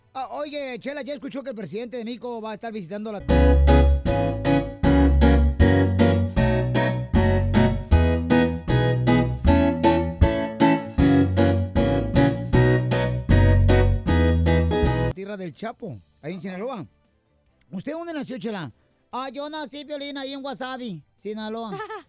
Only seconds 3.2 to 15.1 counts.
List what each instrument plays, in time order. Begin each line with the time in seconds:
3.29 upright bass C#2, steel-string acoustic guitar C#3 E3 B3 C#4 G#4
3.67 steel-string acoustic guitar C#3 E3 B3 C#4 G#4
4.05 upright bass G#1, steel-string acoustic guitar C#3 E3 B3 C#4 G#4
4.45 steel-string acoustic guitar C#3 E3 B3 C#4 G#4
4.83 upright bass C#2, steel-string acoustic guitar C#3 E3 A#3 C#4 F#4
5.21 steel-string acoustic guitar C#3 E3 A#3 C#4 F#4
5.59 upright bass F#2, steel-string acoustic guitar C#3 E3 A#3 C#4 F#4
5.99 steel-string acoustic guitar C#3 E3 A#3 C#4 F#4
6.36 upright bass B1, steel-string acoustic guitar B2 F#3 A3 D#4 F#4
6.74 steel-string acoustic guitar B2 F#3 A3 D#4 F#4
7.14 upright bass F#1, steel-string acoustic guitar B2 F#3 A3 D#4 F#4
7.54 steel-string acoustic guitar B2 F#3 A3 D#4 F#4
7.91 upright bass E2, steel-string acoustic guitar E3 B3 D#4 G#4
8.30 steel-string acoustic guitar E3 B3 D#4 G#4
8.68 upright bass B1, steel-string acoustic guitar E3 B3 D#4 G#4
9.07 steel-string acoustic guitar E3 B3 D#4 G#4
9.44 upright bass E2, steel-string acoustic guitar E3 A3 C#4 E4 A4
9.83 steel-string acoustic guitar E3 A3 C#4 E4 A4
10.21 upright bass A2, steel-string acoustic guitar E3 A3 C#4 E4 A4
10.60 steel-string acoustic guitar E3 A3 C#4 E4 A4
10.98 upright bass F#2, steel-string acoustic guitar C#3 E3 A#3 C#4 F#4
11.37 steel-string acoustic guitar C#3 E3 A#3 C#4 F#4
11.75 upright bass G#1, steel-string acoustic guitar C#3 E3 A#3 C#4 F#4
12.14 upright bass A#1, steel-string acoustic guitar C#3 E3 A#3 C#4 F#4
12.53 upright bass B1, steel-string acoustic guitar B2 F#3 B3 D#4 F#4
12.91 steel-string acoustic guitar B2 F#3 B3 D#4 F#4
13.29 upright bass F#1, steel-string acoustic guitar B2 F#3 B3 D#4 F#4
13.68 steel-string acoustic guitar B2 F#3 B3 D#4 F#4
14.06 upright bass E2, steel-string acoustic guitar E3 B3 D#4 G#4
14.46 steel-string acoustic guitar E3 B3 D#4 G#4
14.71 steel-string acoustic guitar B3 D#4 G#4
14.83 upright bass B1, steel-string acoustic guitar E3 B3 D#4
14.87 steel-string acoustic guitar G#4